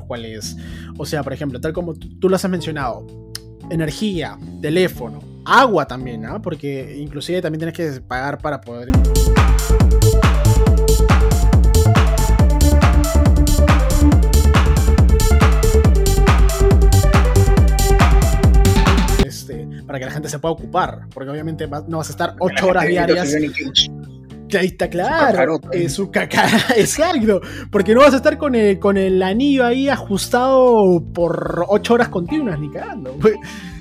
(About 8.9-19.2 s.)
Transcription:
<<
  \new Staff \with { instrumentName = "Supersaw synth" } { \time 4/4 \key d \dorian \tempo 4 = 139 e''16 a'16 a'16 a'16 g''16 a'16 f''16 a'16 r16 a'16 a'16 e''16 a'16 d''16 a'16 a'16 | e''16 a'16 a'16 a'16 g''16 a'16 f''16 a'16 r16 a'16 a'16 f''16 a'16 e''16 a'16 a'16 | d''16 d'16 d'16 d'16 f''16 d'16 e''16 d'16 r16 d'16 d'16 d''16 d'16 c''16 d'16 d'16 | f''16 a'16 a'16 a'16 a''16 a'16 g''16 a'16 r16 a'16 a'16 f''16 a'16 e''16 a'16 a'16 |
d''16 g'16 g'16 g'16 f''16 g'16 e''16 g'16 r16 g'16 g'16 d''16 g'16 b'16 g'16 g'16 | d''16 g'16 g'16 g'16 f''16 g'16 e''16 g'16 r16 g'16 g'16 a''16 g'16 a''16 g'16 g'16 | }
  \new Staff \with { instrumentName = "Analog synth bass" } { \clef bass \time 4/4 \key d \dorian r8 a,,16 a,,16 r16 a,,16 r16 a,,16 r16 a,,16 a,16 a,,16 r8 a,16 a,,16 | r8 a,,16 a,,16 r16 a,,16 r16 a,,16 r16 a,,16 e,16 a,16 r8 g,,16 a,,16 | r8 d,16 d,16 r16 d,16 r16 d,16 r16 d,16 d,,16 d,16 r8 d,,16 d,16 | r8 d,16 d,16 r16 d,16 r16 d,16 r16 d,16 d,,16 d,16 r8 d,,16 d,16 |
r8 g,,16 g,,16 r16 g,,16 r16 g,,16 r16 g,,16 g,16 g,,16 r8 g,16 g,,16 | r8 g,,16 g,,16 r16 g,,16 r16 g,,16 r16 g,,16 g,16 g,,16 r8 g,,16 g,,16 | }
  \new DrumStaff \with { instrumentName = "Drums" } \drummode { \time 4/4 <hh bd>16 hh16 hho16 hh16 <hc hh bd>16 hh16 hho16 hh16 <hh bd>16 hh16 hho16 hh16 <hc hh bd>16 hh16 hho16 hh16 | <hh bd>16 hh16 hho16 hh16 <hc hh bd>16 hh16 <hho bd>16 hh16 <hh bd>16 hh16 hho16 hh16 <hc hh bd>16 hh16 hho16 hh16 | <hh bd>16 hh16 hho16 hh16 <hc hh bd>16 hh16 hho16 hh16 <hh bd>16 hh16 hho16 hh16 <hc hh bd>16 hh16 hho16 hh16 | <hh bd>16 hh16 hho16 hh16 <hc hh bd>16 hh16 <hho bd>16 hh16 <hh bd>16 hh16 hho16 hh16 <hc hh bd>16 hh16 hho16 hh16 |
<hh bd>16 hh16 hho16 hh16 <hc hh bd>16 hh16 hho16 hh16 <hh bd>16 hh16 hho8 <hc hh bd>16 hh16 hho16 hh16 | <hh bd>16 hh16 hho16 hh16 <hc hh bd>16 hh16 <hho bd>16 hh16 <hh bd>16 hh16 <hho sn>16 <hh sn>16 <hc hh bd sn>16 <hh sn>16 hho16 <hh sn>16 | }
>>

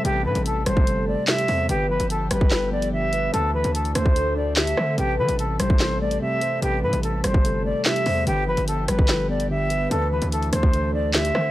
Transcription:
<<
  \new Staff \with { instrumentName = "Flute" } { \time 4/4 \key a \minor \tempo 4 = 146 g'8 b'8 a'8 c''4 d''8 e''4 | g'8 b'8 a'8 b'4 d''8 e''4 | a'8 b'8 a'8 c''4 d''8 e''4 | g'8 b'8 a'8 c''4 d''8 e''4 |
g'8 b'8 a'8 c''4 d''8 e''4 | g'8 b'8 a'8 b'4 d''8 e''4 | a'8 b'8 a'8 c''4 d''8 e''4 | }
  \new Staff \with { instrumentName = "Soft synth lead" } { \time 4/4 \key a \minor b'4 r4 a'4 g'8 c''8 | b'4 r4 a'4 g'8 b'8 | b'4 r4 a'4 g'8 c''8 | b'4 r4 a'4 g'8 c''8 |
b'4 r4 a'4 g'8 c''8 | b'4 r4 a'4 g'8 b'8 | b'4 r4 a'4 g'8 c''8 | }
  \new Staff \with { instrumentName = "String section" } { \time 4/4 \key a \minor << { a'1 | g'1 | a'1~ | a'1~ |
a'1 | g'1 | a'1 | } \\ { <g c'>1 | <f b>1 | <e d'>1 | <g c'>1~ |
<g c'>1 | <f b>1 | <e d'>1 | } >> }
  \new Staff \with { instrumentName = "Synth keys" } { \clef bass \time 4/4 \key a \minor <c a>8 e8 c8 g8 c8 a8 c4 | d8 f8 d8 g8 d8 b8 d4 | d8 e8 d8 a8 d8 d'8 d4 | c8 e8 c8 g8 c8 a8 c4 |
c8 e8 c8 g8 c8 a8 c4 | d8 f8 d8 g8 d8 b8 d4 | d8 e8 d8 a8 d8 d'8 d4 | }
  \new Staff \with { instrumentName = "808-style bass" } { \clef bass \time 4/4 \key a \minor a,,8 a,16 a,,8. g,,4~ g,,16 r8. e,8 | g,,8. g,,8. g,,2~ g,,8 | d,8. d,8. d,2 d8 | a,,8 e16 a,,8. a,,4. r4 |
a,,8 a,16 a,,8. g,,4~ g,,16 r8. e,8 | g,,8. g,,8. g,,2~ g,,8 | d,8. d,8. d,2 d8 | }
  \new DrumStaff \with { instrumentName = "Drums" } \drummode { \time 4/4 hh8. hh16 hh8 <hh ss>16 bd16 hh4 <hc sn>16 hh16 hho8 | hh8. hh16 hh8 <hh ss>16 bd16 <hc sn>8. hh16 r8 hh8 | hh8. hh16 hh16 hh16 <hh ss>16 bd16 hh4 <hc sn>16 hh16 ss8 | hh8. hh16 hh8 <hh ss>16 bd16 <hc sn>8. hh16 r8 hh8 |
hh8. hh16 hh8 <hh ss>16 bd16 hh4 <hc sn>16 hh16 hho8 | hh8. hh16 hh8 <hh ss>16 bd16 <hc sn>8. hh16 r8 hh8 | hh8. hh16 hh16 hh16 <hh ss>16 bd16 hh4 <hc sn>16 hh16 ss8 | }
>>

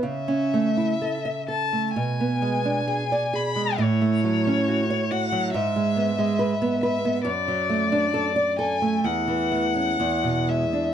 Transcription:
<<
  \new Staff \with { instrumentName = "Violin" } { \time 4/4 \key a \major \tempo 4 = 66 e''4. a''8 gis''4. b''8 | cis''4. fis''8 e''4. e''8 | d''4. gis''8 fis''4. e''8 | }
  \new Staff \with { instrumentName = "Nylon-string guitar" } { \time 4/4 \key a \major cis16 cis'16 a16 e'16 a'16 e''16 a'16 a16 b,16 b16 gis16 d'16 gis'16 d''16 gis'16 gis16 | a,16 a16 fis16 cis'16 fis'16 cis''16 fis'16 fis16 gis,16 gis16 b16 gis16 b'16 b16 b'16 b16 | fis,16 fis16 a16 d'16 a'16 d''16 a'16 a16 e,16 e16 a16 cis'16 e,16 b,16 gis16 d'16 | }
>>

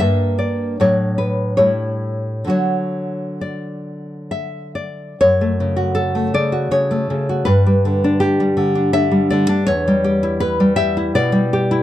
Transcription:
\new Staff \with { instrumentName = "Nylon-string guitar" } { \time 3/4 \key fis \phrygian \tempo 4 = 79 << { e''8 d''8 cis''8 b'8 cis''4 | cis''4 d''4 e''8 d''8 | cis''4 a'8 d''8 cis''4 | b'4 g'4 e''8 d''8 |
cis''4 b'8 e''8 d''4 | } \\ { <g, bes d'>4 <a, fis d'>4 <a, g e'>4 | <d fis fis'>2. | fis,16 a16 cis16 fis'8 a16 cis16 fis'16 cis16 a16 cis16 fis'16 | g,16 g16 d16 d'8 g16 d16 d'16 d16 g16 d16 d'16 |
e,16 g16 g'16 e'8 g16 g'16 e'16 b,16 g16 g'16 e'16 | } >> }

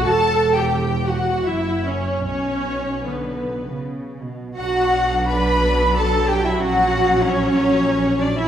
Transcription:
<<
  \new Staff \with { instrumentName = "Violin section" } { \time 3/4 \key b \minor \tempo 4 = 86 a''8. g''8. fis''8 e''8 cis''8 | cis''4 b'4 r4 | fis''4 b''4 a''8 g''16 e''16 | fis''4 cis''4. d''16 e''16 | }
  \new Staff \with { instrumentName = "Violin section" } { \time 3/4 \key b \minor a''8. g''8. fis''8 e''8 cis''8 | cis''4 b'4 r4 | fis''4 b''4 a''8 g''16 e''16 | fis''4 cis''4. d''16 e''16 | }
  \new Staff \with { instrumentName = "Cello section" } { \time 3/4 \key b \minor e,2 fis,4 | b,4 d8. cis8. b,8 | fis'4 b'4 a'8 g'16 e'16 | fis'4 cis'4. d'16 e'16 | }
  \new Staff \with { instrumentName = "Viola section" } { \time 3/4 \key b \minor << { a'8. g'8. fis'8 e'8 cis'8 | cis'4 b4 r4 | d'2. | cis'2. | } \\ { r2. | r2. | fis2.~ | fis2. | } >> }
  \new Staff \with { instrumentName = "Double bass section" } { \clef bass \time 3/4 \key b \minor e,,2 fis,,4 | b,,2~ b,,8 r8 | b,,2. | ais,,2. | }
>>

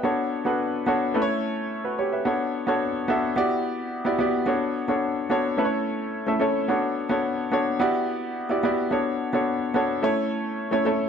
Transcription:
\new Staff \with { instrumentName = "Grand piano" } { \time 4/4 \key b \minor \tempo 4 = 108 << { <b' e''>16 r2. <fis' b'>16 <g' cis''>16 <b' e''>16~ | <b' e''>16 r2. r8. | r1 | r1 |
r1 | } \\ { <b d' fis' a' cis''>8 r16 <b d' fis' a' b'>8 r16 <b d' fis' a' cis''>8 <a cis' e' a' b' cis''>4 r4 | <b d' fis' a' cis''>8 r16 <b d' fis' a' cis''>8 r16 <b d' fis' a' e''>8 <b e' fis' g' d''>4 r16 <b e' fis' g' d''>16 <b e' fis' g' d''>16 r16 | <b d' fis' a' cis''>8 r16 <b d' fis' a' cis''>8 r16 <b d' fis' a' cis''>8 <a cis' e' a' b' cis''>4 r16 <a cis' e' a' e''>16 <a cis' e' a' cis''>16 r16 | <b d' fis' a' cis''>8 r16 <b d' fis' a' cis''>8 r16 <b d' fis' a' cis''>8 <b e' fis' g' d''>4 r16 <b e' fis' g' d''>16 <b e' fis' g' d''>16 r16 |
<b d' fis' a' cis''>8 r16 <b d' fis' a' cis''>8 r16 <b d' fis' a' cis''>8 <a cis' e' a' cis''>4 r16 <a cis' e' a' cis''>16 <a cis' e' a' cis''>16 r16 | } >> }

